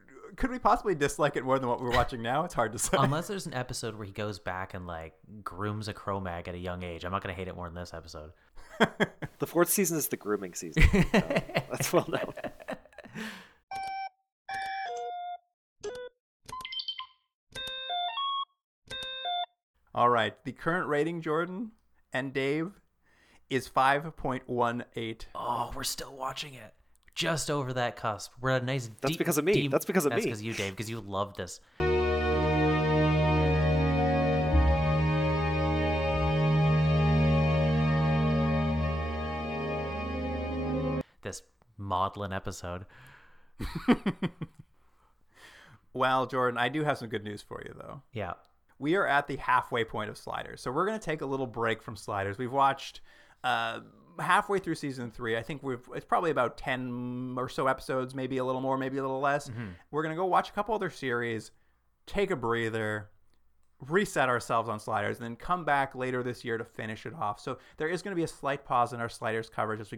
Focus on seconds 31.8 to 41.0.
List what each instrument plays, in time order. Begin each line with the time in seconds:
Already playing: double bass section D#2, cello section F#4, violin section F#4 A#4 D#5
32.38 cello section D#4
33.45 cello section C#4
33.99 grand piano F#5
34.52 double bass section D#2, cello section D#4, violin section G#4 C#5 D#5, taiko
36.13 taiko
36.66 cello section A#3
38.80 double bass section D#2, cello section A#3, violin section G#4 C#5 D#5, swell
39.88 cello section G#3